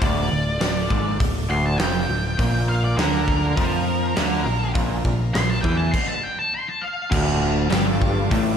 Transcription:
0.00 D1 D2 F4 A4 D5, kick, open hi-hat
0.31 D1 D2
0.61 D1 D2, snare, open hi-hat
0.90 G#1 G#2, kick
1.20 D1 D2, kick, open hi-hat
1.50 D1 D2 C6
1.66 A5
1.79 F1 F2 G5, snare, open hi-hat
2.08 D1 D2
2.37 A#1 A#2 F4 A#4 F5, kick, open hi-hat
2.69 F5
2.84 D5
2.97 D2 D3 A#4, snare, open hi-hat
3.28 kick
3.57 F2 F3, kick, open hi-hat
4.16 D2 D3, snare, open hi-hat
4.46 A#1 A#2
4.75 A#1 A#2 A#4 F5, kick, open hi-hat
5.05 A#1 A#2, kick
5.34 A#1 A#2 C6, snare, open hi-hat
5.50 A5
5.61 E2 E3 G5, kick
5.77 A5
5.91 C6, kick, crash
6.07 A5
6.23 G5
6.39 A5
6.54 C6
6.68 A5
6.82 F5
7.11 D1 D2 F4 A4 D5, kick, crash
7.70 G1 G2, snare, clap, open hi-hat
8.02 kick
8.30 A1 A2, kick, open hi-hat

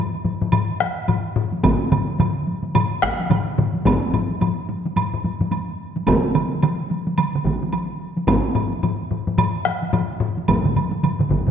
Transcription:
0.25 taiko low-mid, taiko high
0.41 taiko low-mid, taiko high
0.52 taiko low-mid, taiko high, high woodblock
0.80 taiko rim, taiko high
1.08 taiko low-mid, taiko high, high woodblock
1.36 taiko low-mid
1.52 taiko high
1.63 taiko, taiko low-mid, taiko mid, taiko high, high woodblock
1.91 taiko low-mid, taiko mid, taiko high, high woodblock
2.08 taiko high
2.19 taiko low-mid, taiko mid, taiko high, high woodblock
2.47 taiko high
2.64 taiko high
2.75 taiko low-mid, taiko mid, taiko high, high woodblock
3.02 taiko rim, taiko, taiko high
3.19 taiko high
3.30 taiko low-mid, taiko mid, taiko high, high woodblock
3.58 taiko low-mid, taiko mid, taiko high
3.75 taiko high
3.86 taiko, taiko low-mid, taiko high, high woodblock
4.13 taiko low-mid, taiko high, high woodblock
4.30 taiko high
4.41 taiko low-mid, taiko high, high woodblock
4.69 taiko high
4.86 taiko high
4.97 taiko low-mid, taiko high, high woodblock
5.14 taiko low-mid
5.24 taiko low-mid, taiko high
5.41 taiko low-mid, taiko high
5.52 taiko high, high woodblock
5.96 taiko high
6.07 taiko, taiko mid, taiko high, high woodblock
6.35 taiko mid, taiko high, high woodblock
6.52 taiko high
6.63 taiko mid, taiko high, high woodblock
6.90 taiko high
7.07 taiko high
7.18 taiko mid, taiko high, high woodblock
7.35 taiko mid
7.45 taiko, taiko mid, taiko high
7.62 taiko mid, taiko high
7.73 taiko high, high woodblock
8.17 taiko high
8.28 taiko, taiko low-mid, taiko high, high woodblock
8.55 taiko low-mid, taiko high, high woodblock
8.72 taiko high
8.83 taiko low-mid, taiko high, high woodblock
9.11 taiko low-mid, taiko high
9.27 taiko low-mid, taiko high
9.38 taiko low-mid, taiko high, high woodblock
9.65 taiko rim, taiko high
9.82 taiko high
9.93 taiko low-mid, taiko high, high woodblock
10.20 taiko low-mid
10.37 taiko high
10.48 taiko, taiko low-mid, taiko mid, taiko high, high woodblock
10.65 taiko low-mid, taiko mid
10.76 taiko low-mid, taiko mid, taiko high, high woodblock
10.92 taiko high
11.03 taiko low-mid, taiko mid, taiko high, high woodblock
11.19 taiko low-mid, taiko mid
11.30 taiko, taiko low-mid, taiko mid, taiko high
11.47 taiko low-mid, taiko high

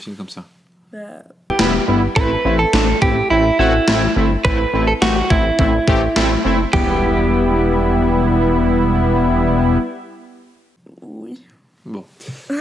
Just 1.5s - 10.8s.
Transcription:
Already playing: G4
1.59 E1 G3 B3 E4, snare
1.87 G1 G3 B3 E4
2.16 A1 A3 C4 E4 B4, kick
2.45 A1 A3 C4 E4
2.59 A4
2.73 A1 A3 C4 D4, snare
3.02 A1 A3 C4 E4 G4, kick
3.30 A1 A3 C4 E4
3.59 A1 A3 C4 E4 F#4
3.88 A1 A3 C4 E4, snare
4.16 G1 A3 C4 E4
4.45 A1 A3 C4 E4 B4, kick
4.73 A1 A3 C4 E4
4.87 A4
5.02 A1 A3 C4 F#4 G4, snare
5.30 A1 A3 C4 E4, kick
5.59 A1 A3 C4 E4, kick
5.88 A1 A3 C4 G4, kick
6.16 A1 A3 C4 E4, snare
6.45 F#1 A3 C4 E4
6.73 E1 G3 B3 E4 G4, kick, floor tom

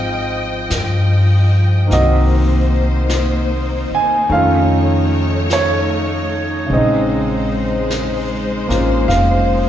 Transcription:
Already playing: G#1 F3 D#4 G4 G#4 D#5 F5 G5
0.70 G2, brush sweep, snare, hi-hat pedal
1.87 D#3 A#3 C4 C5, brush sweep, snare
1.91 C2 D#4 F#4 D#5
3.09 brush sweep, snare, hi-hat pedal
3.91 G#5, muted upright bass stroke
4.29 F2 D#3 A3 C#4 C#5 F5, brush sweep
4.34 F4
5.50 C#5, brush sweep, snare, hi-hat pedal
6.66 A#1 C#3 G#3 C5, brush sweep
6.73 C4 D#5
6.77 D#4
7.90 brush sweep, snare, hi-hat pedal
8.68 A1 A#3 C#4 F4, snare
9.08 F1 F5, brush sweep, snare

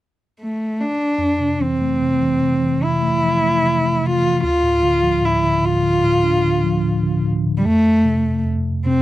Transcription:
0.40 A3
0.81 D4
1.18 F2
1.40 C3
1.60 E3 C4
1.81 A3
2.02 C3
2.21 E3
2.41 C3
2.62 E3
2.81 C3 E4
3.02 A3
3.22 F3
3.42 A3
3.63 C3
4.03 C3 F4
4.22 E3
4.43 D2 F4
4.63 A2
4.83 D3
5.02 F3
5.22 A2 E4
5.43 D3
5.64 A2 F4
5.83 D3
6.02 A2
6.24 D4
6.44 D3
6.63 F3
6.83 A2
7.02 D3
7.23 A2
7.44 D3
7.57 G3
7.64 F2 A3
8.05 C3
8.45 F2
8.85 C3 C4

